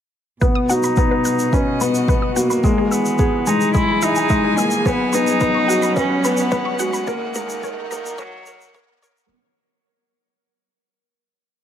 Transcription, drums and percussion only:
0.42 kick medium
0.42 shaker soft
0.70 shaker medium
0.83 shaker medium
0.97 kick medium
0.97 shaker soft
1.25 shaker medium
1.39 shaker medium
1.53 kick medium
1.53 shaker soft
1.81 shaker medium
1.95 shaker medium
2.08 kick loud
2.08 shaker soft
2.37 shaker medium
2.50 shaker medium
2.64 kick medium
2.64 shaker soft
2.92 shaker medium
3.06 shaker soft
3.19 kick loud
3.19 shaker soft
3.47 shaker medium
3.61 shaker soft
3.74 kick loud
3.74 shaker soft
4.02 shaker medium
4.15 shaker medium
4.29 kick loud
4.29 shaker soft
4.58 shaker medium
4.71 shaker medium
4.86 kick loud
4.86 shaker soft
5.13 shaker medium
5.27 shaker medium
5.41 kick loud
5.41 shaker medium
5.70 shaker medium
5.82 shaker medium
5.97 kick loud
5.97 shaker soft
6.24 shaker medium
6.37 shaker medium
6.52 kick loud
6.52 shaker soft
6.79 shaker medium
6.94 shaker medium
7.07 kick loud
7.07 shaker soft
7.35 shaker medium
7.50 shaker medium
7.63 kick loud
7.63 shaker medium
7.91 shaker medium
8.06 shaker medium
8.18 kick loud
8.18 shaker soft
8.46 shaker medium
8.61 shaker medium
8.75 kick loud
8.75 shaker soft
9.03 shaker medium
9.17 shaker medium

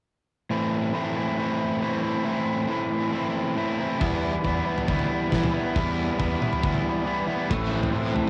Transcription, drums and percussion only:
4.01 kick medium
4.01 floor tom medium
4.44 kick medium
4.44 floor tom medium
4.78 floor tom medium
4.88 kick loud
4.99 floor tom medium
5.32 kick medium
5.32 snare medium
5.32 mid tom medium
5.44 floor tom medium
5.44 mid tom medium
5.76 kick medium
5.76 floor tom medium
6.20 kick medium
6.20 floor tom medium
6.42 mid tom medium
6.53 floor tom medium
6.64 kick loud
6.74 floor tom medium
7.51 kick medium
7.51 floor tom medium
7.51 crash medium
7.83 floor tom medium
8.16 floor tom medium

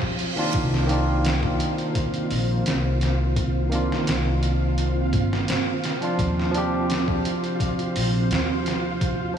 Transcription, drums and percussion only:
0.02 kick medium
0.19 closed hi-hat medium
0.37 closed hi-hat soft
0.54 kick loud
0.54 closed hi-hat medium
0.74 snare soft
0.89 closed hi-hat medium
1.25 snare loud
1.25 closed hi-hat medium
1.43 kick medium
1.60 closed hi-hat medium
1.78 closed hi-hat soft
1.95 kick loud
1.95 closed hi-hat medium
2.14 closed hi-hat soft
2.31 open hi-hat medium
2.66 snare loud
2.66 closed hi-hat medium
3.01 snare soft
3.01 closed hi-hat medium
3.36 kick loud
3.36 closed hi-hat medium
3.72 closed hi-hat medium
3.92 snare medium
4.07 snare loud
4.07 closed hi-hat medium
4.43 closed hi-hat medium
4.78 closed hi-hat medium
5.13 kick medium
5.13 closed hi-hat medium
5.33 snare soft
5.48 snare loud
5.48 closed hi-hat medium
5.84 snare medium
5.84 closed hi-hat medium
6.02 closed hi-hat soft
6.19 kick loud
6.19 closed hi-hat medium
6.40 snare soft
6.54 closed hi-hat medium
6.90 snare loud
6.90 closed hi-hat medium
7.08 kick medium
7.25 closed hi-hat medium
7.44 closed hi-hat soft
7.60 kick loud
7.60 closed hi-hat medium
7.79 closed hi-hat soft
7.96 open hi-hat medium
8.31 snare loud
8.31 closed hi-hat medium
8.66 snare medium
8.66 closed hi-hat medium
9.01 kick loud
9.01 closed hi-hat medium

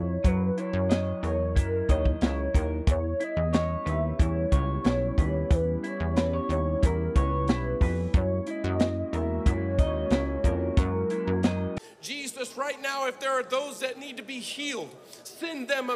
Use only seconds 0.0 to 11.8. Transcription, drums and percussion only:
0.24 kick loud
0.24 closed hi-hat medium
0.58 closed hi-hat medium
0.91 snare loud
0.91 closed hi-hat medium
1.24 closed hi-hat medium
1.56 kick medium
1.56 closed hi-hat medium
1.89 kick medium
1.89 closed hi-hat medium
2.05 kick medium
2.21 snare loud
2.21 closed hi-hat medium
2.54 kick medium
2.54 closed hi-hat medium
2.87 kick loud
2.87 closed hi-hat medium
3.20 closed hi-hat medium
3.53 snare loud
3.53 closed hi-hat medium
3.87 closed hi-hat medium
4.19 kick medium
4.19 closed hi-hat medium
4.52 kick medium
4.52 closed hi-hat medium
4.84 snare loud
4.84 closed hi-hat medium
5.18 kick medium
5.18 closed hi-hat medium
5.51 kick loud
5.51 closed hi-hat medium
5.84 closed hi-hat medium
6.16 snare loud
6.16 closed hi-hat medium
6.50 closed hi-hat medium
6.83 kick medium
6.83 closed hi-hat loud
7.16 kick medium
7.16 closed hi-hat medium
7.48 snare loud
7.48 closed hi-hat medium
7.81 kick medium
7.81 open hi-hat medium
8.14 kick loud
8.14 closed hi-hat medium
8.47 closed hi-hat medium
8.80 snare loud
8.80 closed hi-hat medium
9.13 closed hi-hat medium
9.46 kick medium
9.46 closed hi-hat medium
9.79 kick medium
9.79 closed hi-hat medium
10.10 snare loud
10.10 closed hi-hat medium
10.44 kick medium
10.44 closed hi-hat medium
10.77 kick loud
10.77 closed hi-hat loud
11.10 closed hi-hat medium
11.43 snare loud
11.43 closed hi-hat medium

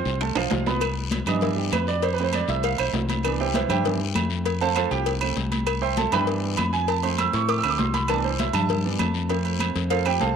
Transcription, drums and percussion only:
0.05 high conga soft
0.05 short guiro medium
0.21 high bongo medium
0.21 high conga soft
0.21 high timbale medium
0.21 long guiro medium
0.35 high bongo soft
0.35 high conga soft
0.35 high timbale loud
0.35 claves medium
0.50 high bongo soft
0.50 low bongo medium
0.50 high conga medium
0.50 low timbale medium
0.50 short guiro medium
0.66 high bongo soft
0.66 high conga medium
0.66 low timbale medium
0.66 short guiro medium
0.81 cowbell loud
0.81 high conga soft
0.81 low agogo loud
0.81 long guiro medium
0.81 claves medium
0.96 high conga soft
1.11 cowbell medium
1.11 high conga loud
1.11 low agogo medium
1.11 short guiro medium
1.26 high conga soft
1.26 low conga medium
1.26 low agogo loud
1.26 short guiro medium
1.26 claves medium
1.41 cowbell loud
1.41 high conga soft
1.41 low conga medium
1.41 long guiro medium
1.57 high conga soft
1.71 cowbell medium
1.71 high conga medium
1.71 low timbale medium
1.71 low agogo loud
1.71 short guiro medium
1.71 claves medium
1.87 high conga soft
1.87 short guiro medium
2.02 cowbell loud
2.02 high conga soft
2.02 low agogo medium
2.02 long guiro medium
2.18 high conga soft
2.18 low agogo medium
2.33 cowbell medium
2.33 high conga medium
2.33 low agogo loud
2.33 short guiro medium
2.33 claves medium
2.48 cowbell medium
2.48 high conga soft
2.48 short guiro medium
2.63 cowbell loud
2.63 high conga soft
2.63 low agogo medium
2.63 long guiro medium
2.78 high conga soft
2.78 low agogo loud
2.78 claves medium
2.93 cowbell medium
2.93 high conga medium
2.93 low timbale medium
2.93 short guiro medium
3.09 cowbell medium
3.09 high conga medium
3.09 low agogo medium
3.09 short guiro medium
3.23 cowbell loud
3.23 low agogo loud
3.23 long guiro medium
3.23 claves medium
3.39 high conga soft
3.54 cowbell medium
3.54 high conga loud
3.54 low agogo medium
3.54 short guiro medium
3.69 high conga soft
3.69 low conga medium
3.69 low agogo loud
3.69 short guiro medium
3.69 claves medium
3.84 cowbell loud
3.84 high conga soft
3.84 low conga medium
3.84 long guiro medium
4.00 high conga soft
4.15 cowbell medium
4.15 high conga medium
4.15 low agogo loud
4.15 short guiro medium
4.15 claves medium
4.30 high conga soft
4.30 short guiro medium
4.45 cowbell loud
4.45 high conga soft
4.45 low agogo medium
4.45 long guiro medium
4.61 high conga soft
4.61 low agogo medium
4.76 cowbell medium
4.76 high conga medium
4.76 low agogo loud
4.76 short guiro medium
4.76 claves medium
4.91 cowbell medium
4.91 high conga soft
4.91 short guiro medium
5.06 cowbell loud
5.06 high conga soft
5.06 low agogo medium
5.06 long guiro medium
5.21 high conga soft
5.21 low agogo loud
5.21 claves medium
5.36 cowbell medium
5.36 high conga medium
5.36 short guiro medium
5.52 cowbell medium
5.52 high conga medium
5.52 low agogo medium
5.52 short guiro medium
5.67 cowbell loud
5.67 low agogo loud
5.67 long guiro medium
5.67 claves medium
5.82 high conga soft
5.97 cowbell medium
5.97 high conga loud
5.97 low agogo medium
5.97 short guiro medium
6.12 high conga soft
6.12 low conga medium
6.12 low agogo loud
6.12 short guiro medium
6.12 claves medium
6.27 cowbell loud
6.27 high conga soft
6.27 long guiro medium
6.43 high conga soft
6.57 cowbell medium
6.57 high conga medium
6.57 low agogo loud
6.57 short guiro medium
6.57 claves medium
6.73 high conga soft
6.73 short guiro medium
6.88 cowbell loud
6.88 low agogo medium
6.88 long guiro medium
7.03 high conga soft
7.03 low agogo medium
7.18 cowbell medium
7.18 high conga medium
7.18 low agogo loud
7.18 short guiro medium
7.18 claves medium
7.33 cowbell medium
7.33 high conga soft
7.33 short guiro medium
7.49 cowbell loud
7.49 high conga soft
7.49 low agogo medium
7.49 long guiro medium
7.63 high conga soft
7.63 low agogo loud
7.63 claves medium
7.78 cowbell medium
7.78 high conga medium
7.78 low timbale medium
7.78 short guiro medium
7.94 cowbell medium
7.94 high conga medium
7.94 low agogo medium
7.94 short guiro medium
8.08 cowbell loud
8.08 high conga soft
8.08 low agogo loud
8.08 long guiro medium
8.08 claves medium
8.24 high conga soft
8.39 cowbell medium
8.39 high conga loud
8.39 low agogo medium
8.39 short guiro medium
8.53 high conga soft
8.53 low conga medium
8.53 low agogo loud
8.53 short guiro medium
8.53 claves medium
8.69 cowbell loud
8.69 high conga soft
8.69 low conga medium
8.69 long guiro medium
8.85 high conga soft
8.99 cowbell medium
8.99 high conga medium
8.99 low agogo loud
8.99 short guiro medium
8.99 claves medium
9.14 short guiro medium
9.29 cowbell medium
9.29 low agogo medium
9.29 long guiro medium
9.45 high conga soft
9.45 low agogo medium
9.59 cowbell medium
9.59 high conga medium
9.59 low agogo loud
9.59 short guiro medium
9.59 claves medium
9.75 cowbell medium
9.75 high conga soft
9.75 short guiro medium
9.90 cowbell loud
9.90 high conga soft
9.90 low agogo medium
9.90 long guiro medium
10.05 high conga soft
10.05 low agogo loud
10.05 claves medium
10.20 cowbell medium
10.20 high conga medium
10.20 short guiro medium

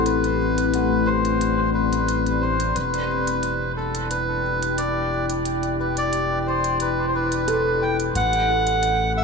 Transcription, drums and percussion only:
0.06 closed hi-hat soft
0.24 closed hi-hat soft
0.58 closed hi-hat soft
0.74 closed hi-hat soft
1.25 closed hi-hat soft
1.41 closed hi-hat soft
1.93 closed hi-hat soft
2.08 closed hi-hat soft
2.26 closed hi-hat soft
2.60 closed hi-hat soft
2.76 closed hi-hat soft
2.94 closed hi-hat soft
3.27 closed hi-hat soft
3.43 closed hi-hat soft
3.95 closed hi-hat soft
4.11 closed hi-hat soft
4.62 closed hi-hat soft
4.78 closed hi-hat soft
5.30 closed hi-hat soft
5.45 closed hi-hat soft
5.63 closed hi-hat soft
5.97 closed hi-hat soft
6.13 closed hi-hat soft
6.64 closed hi-hat soft
6.80 closed hi-hat soft
7.32 closed hi-hat soft
7.48 closed hi-hat soft
8.00 closed hi-hat soft
8.15 closed hi-hat soft
8.33 closed hi-hat soft
8.67 closed hi-hat soft
8.83 closed hi-hat soft

